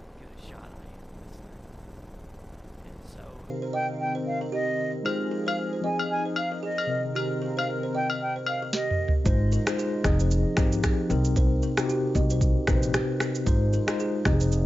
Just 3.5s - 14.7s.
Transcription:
Already playing: tine electric piano C3 C4 D#4 A#4, analog synth pad D#3 C4 A#4
3.62 kalimba C5
3.73 kalimba D#5, flute G5
4.00 flute G5
4.15 kalimba C5
4.27 flute F5
4.41 kalimba A#4
4.52 kalimba G4, flute D#5
5.03 analog synth pad F3 G#4, tine electric piano G#3 D#4 F4 C5, kalimba G#4, high agogo
5.31 kalimba A#4
5.47 kalimba C5, flute F5, high agogo
5.73 kalimba C5
5.81 tine electric piano F3 C4 G#4, analog synth pad D#4, kalimba D#5, flute G#5
5.86 tine electric piano D#5
5.99 high agogo
6.11 flute G#5
6.25 kalimba C5
6.36 flute F5, high agogo
6.52 kalimba A#4
6.63 kalimba G#4, flute D#5
6.78 high agogo
6.86 tine electric piano C3 C4 A#4, analog synth pad D#3 C4 A#4
6.91 tine electric piano D#5
7.15 kalimba G4, high agogo
7.42 kalimba A#4
7.57 kalimba C5, flute F5, high agogo
7.83 kalimba C5
7.95 kalimba D#5, flute G5
8.10 high agogo
8.22 flute G5
8.36 kalimba C5
8.46 flute F5, high agogo
8.62 kalimba A#4
8.73 kalimba G4, flute D#5, snare
8.91 mid tom
9.08 floor tom
9.24 upright bass G#1, tine electric piano G#3 D#4 F4 C5, kalimba C5, kick, shaker
9.52 kalimba A#4, shaker
9.66 tine electric piano G#3 D#4 F4 C5, kalimba C5, finger snap, cross-stick, shaker
9.79 kalimba G#4, shaker
10.03 upright bass F1, tine electric piano F3 C4 D#4 G#4, kalimba D#5, finger snap, kick, cross-stick, shaker
10.20 kalimba C5, shaker
10.31 shaker
10.56 upright bass G#1, tine electric piano F3 C4 D#4 G4, kalimba A#4, finger snap, kick, cross-stick, shaker
10.72 shaker
10.83 kalimba G#4, finger snap, kick, cross-stick, shaker
11.09 upright bass C2, tine electric piano C3 C4 D#4 A#4, kalimba A#4, shaker
11.25 shaker
11.36 kalimba C5, kick, shaker
11.63 kalimba A#4, shaker
11.76 tine electric piano C3 C4 D#4 F#4, kalimba C5, finger snap, cross-stick, shaker
11.85 tine electric piano G4
11.89 kalimba G4, shaker
12.15 upright bass C2, kalimba D#5, kick, shaker
12.30 kalimba C5, shaker
12.41 kick, shaker
12.67 upright bass A#1, tine electric piano C3 C4 D#4 B4, kalimba A#4, finger snap, kick, cross-stick, shaker
12.75 tine electric piano C5
12.83 shaker
12.94 kalimba G4, finger snap, cross-stick, shaker
13.20 kalimba A#4, finger snap, cross-stick, shaker
13.35 shaker
13.45 upright bass G#1, tine electric piano G#3 D#4 F4 C5, kalimba C5, kick, shaker
13.73 kalimba A#4, shaker
13.87 tine electric piano G#3 D#4 F4 C5, kalimba C5, finger snap, cross-stick, shaker
14.00 kalimba G#4, shaker
14.24 upright bass F1, tine electric piano F3 C4 D#4 G4, kalimba D#5, finger snap, kick, cross-stick, shaker
14.33 tine electric piano G#4
14.40 kalimba C5, shaker
14.52 shaker

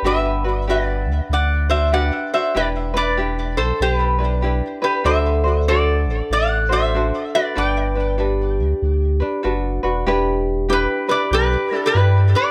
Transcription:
0.03 sub bass G1, ukulele D4 F#4 G4 B4, resonator guitar played with a steel bar B4
0.07 resonator guitar played with a steel bar E5
0.44 ukulele D4 F#4 B4
0.68 ukulele D4 F#4 G4 B4, resonator guitar played with a steel bar B4 D5
1.06 sub bass D2
1.30 sub bass D2, resonator guitar played with a steel bar D5
1.34 resonator guitar played with a steel bar F#5
1.70 ukulele D4 F#4, resonator guitar played with a steel bar C5 E5
1.92 ukulele D4 F#4 G4 B4, resonator guitar played with a steel bar D5 F#5
2.34 ukulele D4 F#4, resonator guitar played with a steel bar C5 E5
2.55 sub bass E1, ukulele D4 E4 G4 B4, resonator guitar played with a steel bar B4 D5
2.94 ukulele D4 E4 B4, resonator guitar played with a steel bar B4 D5
3.17 ukulele D4 E4 G4
3.57 sub bass B1, resonator guitar played with a steel bar A4 C5
3.80 sub bass B1, resonator guitar played with a steel bar G4 C5
3.94 resonator guitar played with a steel bar B4
4.19 ukulele D4 E4 B4
4.42 ukulele D4 E4 G4 B4
4.82 ukulele D4 E4 B4, resonator guitar played with a steel bar G4 B4
5.04 sub bass D2, ukulele D4 F#4 A4 C5, vibraphone A4, resonator guitar played with a steel bar C5 E5
5.44 ukulele D4 F#4 C5
5.68 ukulele D4 F#4 A4 C5, resonator guitar played with a steel bar A4 D5
6.06 sub bass A1
6.30 sub bass A1, resonator guitar played with a steel bar D5 F#5
6.69 ukulele D4 F#4 C5, resonator guitar played with a steel bar C5 E5
6.95 ukulele D4 F#4 A4 C5
7.35 ukulele D4 F#4, resonator guitar played with a steel bar B4 D5
7.55 sub bass G1, ukulele D4 A4 B4, vibraphone B4, resonator guitar played with a steel bar D5 G5
7.95 ukulele D4 B4
8.18 ukulele D4 A4 B4, vibraphone G4
8.59 sub bass D2
8.82 sub bass D2
9.20 ukulele D4 B4
9.43 sub bass F#1, ukulele D4 F#4 A4 B4, vibraphone F#4
9.83 sub bass E1, ukulele D4 F#4 B4
10.06 sub bass E1, ukulele D4 E4 G4 B4, vibraphone G4
10.69 ukulele D4 E4 G4 B4, resonator guitar played with a steel bar G4
10.73 resonator guitar played with a steel bar B4
11.08 ukulele D4 E4 B4, resonator guitar played with a steel bar B4 D5
11.31 sub bass B1, resonator guitar played with a steel bar G4 B4
11.71 ukulele D4 E4 B4
11.86 resonator guitar played with a steel bar G4 B4
11.95 sub bass G2, ukulele D4 E4 G4 B4
12.35 resonator guitar played with a steel bar B4 D5

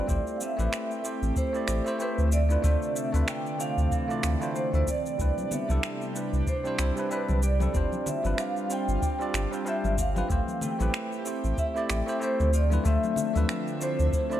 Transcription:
Already playing: harp C4 D4 F4 G4 C5, analog synth pad C4, vibraphone D5
0.07 sub bass A1, tine electric piano A3 C4 E4 G4 C5, analog synth pad A3 G4, kick, shaker
0.27 shaker
0.36 vibraphone F5
0.41 harp A3, vibraphone E5, shaker
0.57 sub bass A1, tine electric piano A3 C4 E4 G4 B4, shaker
0.73 harp C4, finger snap, shaker
0.91 shaker
1.02 tine electric piano A3 C4 E4 G4 C5, shaker
1.22 sub bass A1, shaker
1.36 harp E4, vibraphone C5, kick, shaker
1.53 tine electric piano A3 C4 E4 G4 D5, shaker
1.68 sub bass A1, harp G4, finger snap, shaker
1.84 tine electric piano A3 C4 E4 G4 C5, shaker
1.98 tine electric piano A3 C4 E4 G4 C5, vibraphone B4, shaker
2.18 sub bass D2, shaker
2.28 vibraphone E5
2.32 analog synth pad C3 D3 D5, harp F4, vibraphone D5, shaker
2.49 tine electric piano A3 D4 E4 F4 B4, shaker
2.62 sub bass D2, tine electric piano A3 D4 F4 C5 E5, harp A3, kick, shaker
2.82 shaker
2.96 vibraphone E5, shaker
3.12 sub bass D2, tine electric piano A3 D4 F4 B4 E5, shaker
3.28 harp C4, vibraphone G5, finger snap, shaker
3.46 shaker
3.58 tine electric piano A3 C4 D4 F4 C5, harp D4, vibraphone F5, shaker
3.77 sub bass D2, shaker
3.91 harp E3, kick, shaker
4.08 tine electric piano A3 D4 E4 F4 D5, shaker
4.23 sub bass D2, harp C4, finger snap, shaker
4.40 tine electric piano A3 D4 E4 F4 C5, shaker
4.55 harp A3, vibraphone C5, shaker
4.72 sub bass D2, tine electric piano A3 D4 E4 F4 E5, shaker
4.87 harp C4, vibraphone D5, kick, shaker
5.06 shaker
5.18 sub bass C2, analog synth pad C3 G3 D4 G4, tine electric piano G3 C4 D4 E4 B4, kick, shaker
5.38 high conga, shaker
5.51 harp B3, vibraphone E5, low conga, shaker
5.68 sub bass C2, tine electric piano G3 D4 E4 A4, high conga, shaker
5.83 harp C4, finger snap, shaker
6.01 shaker
6.14 tine electric piano G3 D4 E4 B4, shaker
6.33 sub bass C2, shaker
6.47 harp D4, vibraphone C5, kick, shaker
6.64 tine electric piano G3 C4 D4 E4 C5, shaker
6.79 sub bass C2, harp E4, finger snap, shaker
6.96 tine electric piano G3 C4 D4 E4 B4, shaker
7.09 tine electric piano G3 C4 D4 E4 B4, vibraphone B4, shaker
7.28 sub bass C2, high conga, low conga, shaker
7.42 harp G4, vibraphone D5, shaker
7.59 tine electric piano G3 C4 D4 E4 A4, high conga, shaker
7.73 sub bass G1, tine electric piano G3 C4 D4 F4 C5, analog synth pad G3 C4 F4, harp C4, kick, shaker
7.92 high conga, shaker
8.06 vibraphone E5, low conga, shaker
8.23 sub bass G1, tine electric piano G3 C4 D4 F4 B4, high conga, shaker
8.38 harp D4, vibraphone F5, finger snap, shaker
8.57 shaker
8.69 tine electric piano G3 C4 D4 F4 C5, harp F4, shaker
8.73 vibraphone G5
8.88 sub bass G1, shaker
9.02 harp G4, kick, shaker
9.19 tine electric piano G3 C4 D4 F4 D5, shaker
9.34 sub bass G1, harp G4, finger snap, shaker
9.51 tine electric piano G3 C4 D4 F4 C5, shaker
9.65 tine electric piano G3 C4 D4 F4 C5, harp C5, vibraphone E5, shaker
9.84 sub bass G1, high conga, shaker
9.98 harp C4, vibraphone F5, kick, shaker
10.15 tine electric piano G3 C4 D4 F4 B4, high conga, shaker
10.28 sub bass A1, tine electric piano E3 A3 C4 G4 C5, analog synth pad A3 G4, kick, shaker
10.48 high conga, shaker
10.61 harp A3, vibraphone G5, low conga, shaker
10.79 sub bass A1, tine electric piano A3 C4 E4 G4 B4, high conga, shaker
10.94 harp C4, finger snap, shaker
11.12 shaker
11.24 tine electric piano A3 C4 E4 G4 C5, shaker
11.44 sub bass A1, shaker
11.58 harp E4, vibraphone E5, kick, shaker
11.74 tine electric piano A3 C4 E4 G4 D5, shaker
11.89 sub bass A1, harp G4, finger snap, shaker
12.06 tine electric piano A3 C4 E4 G4 C5, shaker
12.19 tine electric piano A3 C4 E4 G4 C5, shaker
12.23 vibraphone C5
12.40 sub bass D2, high conga, low conga, shaker
12.53 analog synth pad D3 F3 C4 E5, harp F4, vibraphone D5, shaker
12.70 tine electric piano A3 D4 E4 F4 B4, high conga, shaker
12.83 sub bass D2, tine electric piano A3 D4 F4 C5 E5, harp A3, vibraphone E5, kick, shaker
13.04 high conga, shaker
13.16 low conga, shaker
13.34 sub bass D2, tine electric piano A3 D4 F4 B4 E5, high conga, shaker
13.49 harp C4, finger snap, shaker
13.67 shaker
13.80 tine electric piano A3 D4 E4 F4 C5, harp D4, vibraphone C5, shaker
13.99 sub bass D2, shaker
14.13 harp E4, kick, shaker
14.30 tine electric piano A3 D4 E4 F4 D5, shaker

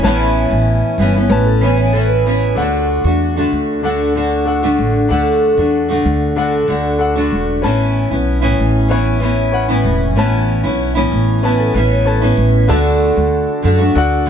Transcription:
Already playing: grand piano C#4 B4 A5
0.03 upright bass A1, steel-string acoustic guitar A2 E3 B3 C#4 E4, grand piano C#4 B4 A5
0.51 upright bass A1
0.98 upright bass G1, steel-string acoustic guitar E3 B3 C#4 E4
1.15 steel-string acoustic guitar B3 C#4 E4
1.30 upright bass A1, grand piano C#4 B4 A5, vibraphone B4
1.46 vibraphone A4
1.61 steel-string acoustic guitar E3 B3 C#4 E4, vibraphone B4
1.77 vibraphone C#5
1.93 steel-string acoustic guitar E3 B3 C#4 E4, vibraphone A4
2.08 vibraphone B4
2.26 steel-string acoustic guitar E3 B3 C#4 E4
2.55 upright bass D2, steel-string acoustic guitar D3 A3, grand piano D4 A4 F#5
2.59 steel-string acoustic guitar D4 F#4
3.04 upright bass E2, steel-string acoustic guitar A3 D4 F#4
3.36 steel-string acoustic guitar D3 A3 D4 F#4
3.52 upright bass D2
3.83 steel-string acoustic guitar D3 A3 D4 F#4, grand piano D4 A4 F#5
4.15 steel-string acoustic guitar D3 A3 D4 F#4
4.45 grand piano D4 A4 F#5
4.63 steel-string acoustic guitar D3 A3 D4 F#4
4.78 upright bass A1
5.09 upright bass D2, steel-string acoustic guitar D3 A3 D4, grand piano D4 A4 F#5
5.13 steel-string acoustic guitar F#4
5.57 upright bass E2, steel-string acoustic guitar A3 D4 F#4
5.89 steel-string acoustic guitar D3 A3 D4 F#4
6.05 upright bass D2
6.36 steel-string acoustic guitar D3 A3 D4 F#4, grand piano D4 A4 F#5
6.68 upright bass D2, steel-string acoustic guitar D3 A3 D4 F#4
6.99 grand piano D4 A4 F#5
7.16 steel-string acoustic guitar D3 A3 D4 F#4
7.32 upright bass E1
7.62 upright bass A1, steel-string acoustic guitar E3 B3 C#4, grand piano C#4 B4 A5
7.66 steel-string acoustic guitar E4
8.11 upright bass B1, steel-string acoustic guitar B3 C#4 E4
8.41 steel-string acoustic guitar A2 E3 B3 C#4 E4
8.59 upright bass A1
8.88 steel-string acoustic guitar E3 B3 C#4 E4, grand piano C#4 B4 C#5
9.20 steel-string acoustic guitar E3 B3 C#4 E4
9.52 grand piano C#4 B4 F#5
9.69 steel-string acoustic guitar A2 E3 B3 C#4 E4
9.85 upright bass E1
10.16 upright bass A1, steel-string acoustic guitar E3 B3 C#4 E4, grand piano C#4 B4 A5
10.64 upright bass B1, steel-string acoustic guitar B3 C#4 E4
10.95 steel-string acoustic guitar A2 E3 B3 C#4 E4
11.12 upright bass A1
11.43 steel-string acoustic guitar E3 B3 C#4 E4, grand piano C#4 B4 A5, vibraphone B4
11.60 vibraphone A4
11.74 upright bass A1, steel-string acoustic guitar E3 B3 C#4 E4, vibraphone B4
11.92 vibraphone C#5
12.05 grand piano C#4 B4 A5, vibraphone A4
12.21 steel-string acoustic guitar A2 E3 B3 C#4 E4, vibraphone B4
12.37 upright bass A1
12.68 upright bass D2, steel-string acoustic guitar D3 A3 D4 F#4, grand piano F#4 A4 D5 A5
13.17 upright bass D2
13.62 upright bass F#2, steel-string acoustic guitar D3 A3 D4 F#4
13.79 steel-string acoustic guitar A3 D4 F#4
13.95 upright bass D2, grand piano F#4 A4 D5 F#5
14.26 steel-string acoustic guitar D3

